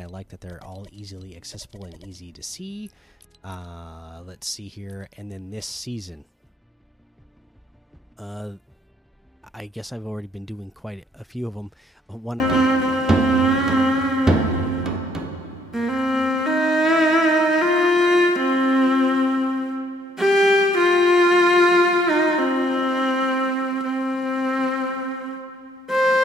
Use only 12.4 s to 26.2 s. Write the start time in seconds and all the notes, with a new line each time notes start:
Already playing: C4
12.50 C4, frame drum
12.82 C4
13.09 frame drum
13.53 C#4, frame drum
13.68 frame drum
13.73 C4
13.94 C#4
14.13 C4
14.27 frame drum
14.86 frame drum
15.15 frame drum
15.74 A#3
15.88 C4
16.46 D#4
16.88 E4
17.00 D#4
17.12 E4
17.24 D#4
17.61 F4
18.36 C4
20.19 G4
20.78 F4
22.09 D#4
22.38 C4
23.84 C4
25.91 C5